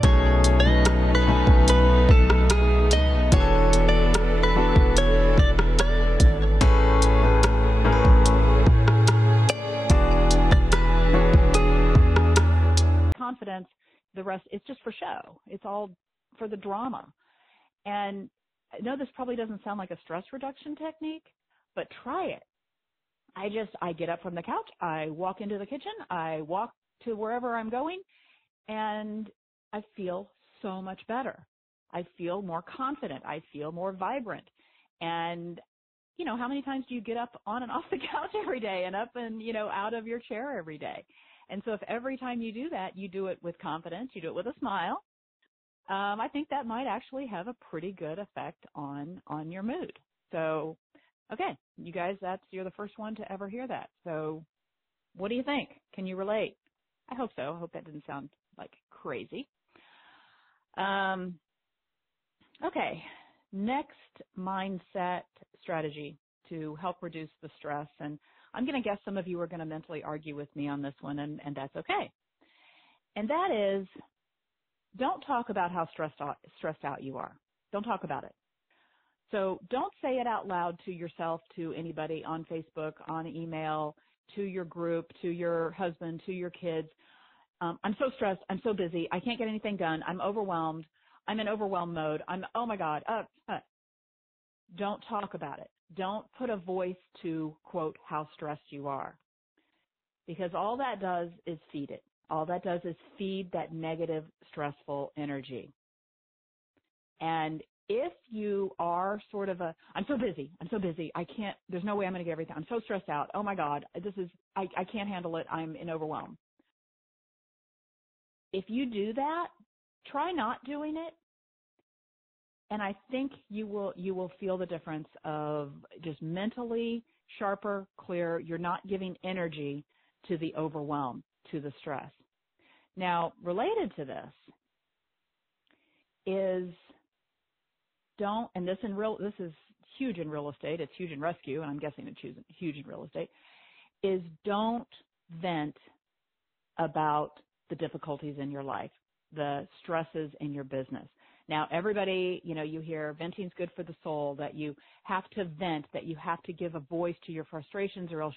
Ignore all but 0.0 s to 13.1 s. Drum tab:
HH |x-x-x---x---x-x-|x-x-x---x---x-x-|x-x-x---x---x-x-|x-x-x---x---x-x-|
SD |----r------rr---|----r------rr---|----r------rr---|---rr------rr---|
BD |o------o--o-----|o------o--o---o-|o------o--o-----|o--o---o--o-----|